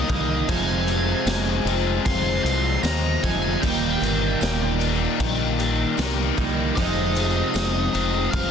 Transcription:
Already playing: D#2 A#2 D#3 G3 A#3 D#4 D#5 G5
0.08 C2 D#2 A#2 D#3 G3 A#3 D#4, kick, crash
0.46 F1 F2 C3 F3 G#3 C4 D#4 F4 G#5, kick, crash
0.87 C3, crash
1.26 F1 G#3, snare, tambourine, crash
1.65 F1 F2 C3 F3 G#3 C4 D#4, crash
2.05 F1 F3 C6, kick, crash
2.44 C2 G#3 C6, crash
2.82 D#2 F2 C3 F3 G#3 C4 D#4 A#5, snare, tambourine, crash
3.23 F1 F2 C3 F3 G#3 C4 D#4 G#5, kick, crash
3.61 D#1 D#2 A#2 D#3 G3 A#3 D#4 D5 G5, kick, crash
4.01 G1 A#2, crash
4.41 D#1 G3, snare, tambourine, crash
4.78 D#2 A#2 D#3 G3 A#3 D#4, crash
5.20 A#1 D#3, kick, crash
5.59 G3, crash
5.96 C2 D#2 A#2 D#3 G3 A#3 D#4, snare, tambourine, crash
6.37 C2 D#2 A#2 D#3 G3 A#3 D#4, kick, crash
6.74 F1 F2 C3 F3 G#3 C4 D#4 D#5 F5, kick, crash
6.79 G#4
7.15 C3, crash
7.54 F1 G#3, snare, tambourine, crash
7.93 F1 F2 C3 F3 G#3 C4 D#4, crash
8.31 F1 F3 F5, kick, crash

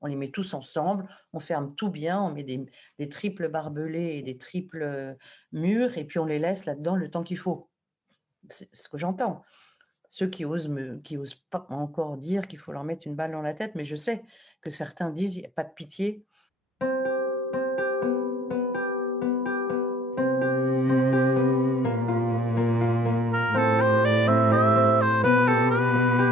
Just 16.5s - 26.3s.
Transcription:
16.81 C4
17.05 G4
17.53 C4
17.78 G4
18.02 B3
18.50 B3
18.74 G4
19.22 B3
19.46 G4
19.70 B3
20.17 C3 C4
20.41 G4
20.89 C4
21.13 G4
21.36 B3
21.85 A#2 A#3
22.08 F4
22.57 A#3
22.81 F4
23.05 A#3
23.33 A#4
23.54 A2 C4 A4
23.79 G4 C5
24.05 D5
24.27 C4 E5
24.52 G4 E5
24.76 C4
25.01 C5
25.24 B2 B3 B4
25.48 G4 A4
25.70 B4
25.95 B3
26.19 G4

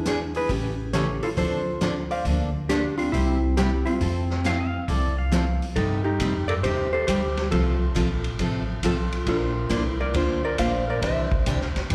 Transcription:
Already playing: E2 D4 E4 G#4
0.05 E3 B3 D4 G#4, snare, closed hi-hat
0.34 G#4 B4, open hi-hat
0.39 E4
0.49 A1 C#3 E3 A3 C#4 G4, kick, open hi-hat
0.93 C#3 E3 A3 C#4 G4 A4 C#5, snare, closed hi-hat
1.22 E4 F4 A4, open hi-hat
1.37 D2 D3 F3 C4 D4 F4 A4 C5, kick, open hi-hat
1.81 D3 F3 C4 D4 A4, snare, closed hi-hat
2.11 C5 D5 F5, open hi-hat
2.25 D2 D3 F3 A#3 D4 A4, kick, open hi-hat
2.68 D3 F3 A#3 D4 G4 A4, snare, closed hi-hat
2.98 C4 D4 F4, open hi-hat
3.12 C2 C3 G3 C4 E4 G4, kick, open hi-hat
3.57 C3 G3 C4 E4 G4, snare, closed hi-hat
3.86 C4 F4, open hi-hat
4.01 F2 F3 C4 E4 A4, kick, open hi-hat
4.30 snare
4.44 F3 C4 E4 A4 F5, snare, closed hi-hat
4.60 F5
4.88 C2 F3 C4 E4 A4 D5, kick, open hi-hat
5.18 F5
5.32 F3 C4 E4 A4, snare, closed hi-hat
5.62 open hi-hat
5.76 G2 C3 G3 C4 D#4 G4 A4, kick, ride
6.04 D#4 G4
6.20 F2 C3 G3 C4 D#4 G4, kick, hi-hat pedal, ride
6.48 A4 A#4 D5, ride
6.63 D#2 C3 G3 C4 D#4 G4 C5, kick, ride
6.93 G4 A4 C5
7.07 D2 C3 G3 C4 D#4 G4 C5, kick, hi-hat pedal, ride
7.37 snare, ride
7.50 C2 C3 F3 C4 F4 A4, kick, ride
7.95 A#1 C3 F3 C4 F4 A4, kick, hi-hat pedal, ride
8.24 ride
8.39 A1 C3 F3 C4 F4 A4, kick, ride
8.83 B1 C3 F3 C4 F4 A4, kick, hi-hat pedal, ride
9.12 ride
9.26 A#1 A#3 D4 F4 A#4 C5, kick, ride
9.69 C2 A#3 D4 F4 C5, kick, hi-hat pedal, ride
9.77 E4
9.82 A4
10.00 A#4 D5
10.14 D2 A#3 D4 F4 C5, kick, ride
10.45 A#4 D5
10.58 A#1 A#3 D4 F4 C5 D5 F5, kick, hi-hat pedal, ride
10.87 A#4 D5
11.01 C2 C3 E3 D4 G4 C5 E5, kick, ride
11.31 kick
11.46 D2 C3 E3 D4 G4, kick, hi-hat pedal, ride
11.61 snare
11.76 muted upright bass stroke, snare, ride
11.90 E2 C3 E3 D4, kick, ride

